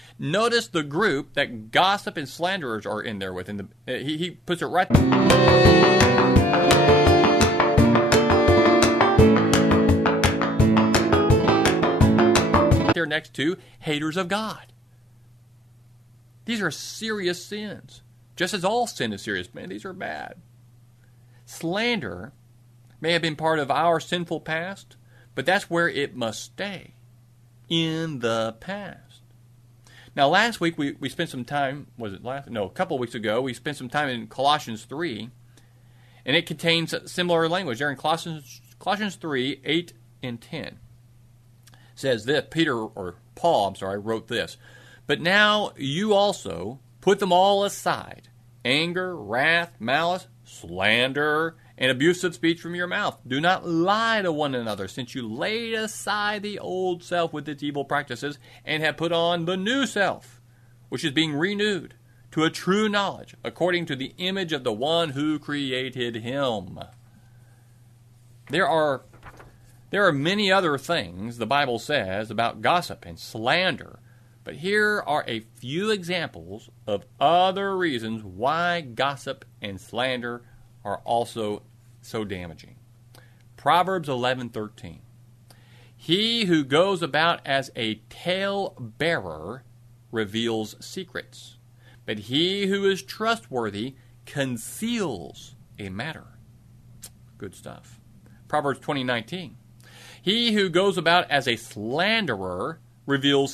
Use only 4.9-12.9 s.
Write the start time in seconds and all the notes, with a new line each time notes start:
Already playing: E4
4.94 C3 F#4, muted nylon-string guitar stroke, cajon bass
5.12 G3, cajon slap
5.21 E3 G3 C4 E4
5.25 E3 G3 C4 E4
5.30 C3 E3 G3 C4 E4 C5, cajon slap, clap
5.47 B4, cajon bass, cajon slap
5.65 C3 E3 G3 C4 E4 A4, cajon bass
5.82 G3 C4 E4 G4
6.00 B2 B4, muted nylon-string guitar stroke, cajon bass, cajon slap, clap
6.18 C3 G3 C4 E4
6.36 D3 F4, muted nylon-string guitar stroke, cajon bass
6.53 F3, cajon slap
6.63 D3 A3 D4 F4
6.67 D3 A3 D4 F4
6.71 D3 A3 D4 F4 A#4, cajon slap, clap
6.88 A4, cajon bass, cajon slap
7.05 D3 A3 D4 F4 G4, cajon bass, cajon slap
7.23 A3 D4 F4
7.40 A4, muted nylon-string guitar stroke, cajon bass, cajon slap, clap
7.60 A3 D4 F4
7.77 A#2 D3 A#3 D4 F4, cajon bass
7.85 E4
7.93 D3 A#3 D4 F4
8.12 D3 A#3 D4 F4 A4, cajon slap, clap
8.30 A#3 D4 F4 G4, cajon bass, cajon slap
8.48 F4, muted nylon-string guitar stroke, cajon bass, cajon slap
8.57 E4
8.66 A#3 D4 F4
8.83 cajon slap, clap
9.01 G4
9.18 A2 E3 A3 C#4 E4 A4, cajon bass
9.35 E3 A3 C#4 E4, cajon slap
9.53 E3 A3 C#4 E4, cajon slap, clap
9.71 A3 C#4 E4, cajon bass, cajon slap, clap
9.88 muted nylon-string guitar stroke, cajon bass, cajon slap
10.05 A3 C#4 E4
10.24 C#4, cajon bass, cajon slap, clap
10.43 E4
10.59 A2 E3 A3 C#4 E4, cajon bass
10.77 A3 C#4 E4, cajon slap
10.95 E3 A3 C#4 E4 F4, cajon slap, clap
11.12 G#4, cajon bass, cajon slap, clap
11.30 A4, muted nylon-string guitar stroke, cajon bass
11.39 E3 A3 C#4 E4
11.43 E3 A3 C#4 E4
11.48 A2 E3 A3 C#4 E4 G4
11.65 E3 A3 C#4 E4 F#4, cajon slap, clap
11.82 A3 C#4 E4 F4
12.00 A2 E3 A3 C#4 E4, cajon bass
12.18 A3 C#4 E4 F4, cajon slap
12.36 E3 A3 C#4 E4, cajon slap, clap
12.53 D4, cajon bass, cajon slap
12.71 E3 C#4, muted nylon-string guitar stroke, cajon bass
12.75 E3 A3 C#4 E4
12.80 A3 C#4 E4
12.84 E3 A3 C#4 E4
12.88 A2 E3 A3 C#4 E4